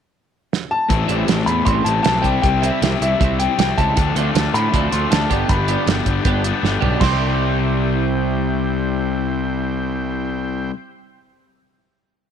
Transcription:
0.53 snare
0.71 A5
0.89 A1 A2 E3 A3 C4 E4, muted clean electric guitar stroke, kick, closed hi-hat
1.08 A1 G3 A3 C4 E4, closed hi-hat
1.27 A1 A2 E3 A3 C4 E4, muted clean electric guitar stroke, snare, closed hi-hat
1.46 E2 A3 C4 E4 B5, muted clean electric guitar stroke, closed hi-hat
1.65 A1 G3 C4 E4 C6, kick, closed hi-hat
1.84 A1 C4 E4 A5, muted clean electric guitar stroke, closed hi-hat
1.89 A3
2.03 B1 E3 A3 A5, muted clean electric guitar stroke, snare, closed hi-hat
2.07 C4 E4
2.22 C2 G3 C4 E4 G5, kick, closed hi-hat
2.26 C3 G3
2.42 C2 C3 G3 C4 G5, muted clean electric guitar stroke, kick, closed hi-hat
2.46 E4
2.62 G3 C4 E4 E5, closed hi-hat
2.81 C2 C3 G3 C4 E4, muted clean electric guitar stroke, snare, closed hi-hat
3.01 C2 G3 C4 E4 E5, muted clean electric guitar stroke, closed hi-hat
3.20 C2 G3 C4 E4, kick, closed hi-hat
3.39 G3 C4 E4 G5, muted clean electric guitar stroke, closed hi-hat
3.58 C2 C3 G3 C4 E4 G5, muted clean electric guitar stroke, snare, closed hi-hat
3.78 C#2 G3 C4 E4 A5, kick, closed hi-hat
3.96 D2 D3 F3 A3 D4 A4 C5 F5, muted clean electric guitar stroke, kick, closed hi-hat
4.15 D2 F3 A3 C4 D4 A4, closed hi-hat
4.34 D2 D3 F3 A3 D4, muted clean electric guitar stroke, snare, closed hi-hat
4.53 A2 F3 A3 D4 B5, muted clean electric guitar stroke, closed hi-hat
4.73 D2 F3 C4 D4 A4, kick, closed hi-hat
4.91 D2 F3 A3 D4 C6, muted clean electric guitar stroke, closed hi-hat
5.11 D2 D3 F3 A3 D4 A5, muted clean electric guitar stroke, snare, closed hi-hat
5.30 G1 G2 D3 G3 B3 D4 G4 B4 G5, kick, closed hi-hat
5.49 G1 G2 D3 G3 B3 D4 B5, muted clean electric guitar stroke, kick, closed hi-hat
5.68 B3 D4 G4, closed hi-hat
5.72 G3
5.87 G1 G2 D3 G3 B3 D4, muted clean electric guitar stroke, snare, closed hi-hat
6.06 G1 G3 B3 D4, muted clean electric guitar stroke, kick, closed hi-hat
6.25 G1 B3 D4 G4, kick, closed hi-hat
6.44 G3 B3 D4, muted clean electric guitar stroke, closed hi-hat
6.63 G1 D3 G3 B3 D4, muted clean electric guitar stroke, snare
6.81 B1 B3 D4 G4, floor tom
7.00 C2 C3 G3 C4 E4 G4 C5 G5 C6, kick, snare, crash
7.04 G4

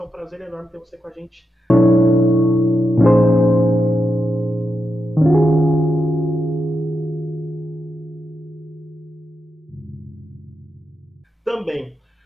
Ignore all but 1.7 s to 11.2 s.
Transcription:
Already playing: B2 F#3 E4
1.70 D4 A4 C#5
2.97 A#2 F3 C#4
3.02 D#4 G#4 C5
5.17 D#3
5.21 C#4
5.26 F4
5.30 F#4
5.34 G#4

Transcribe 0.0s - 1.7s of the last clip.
É um prazer enorme ter você com a gente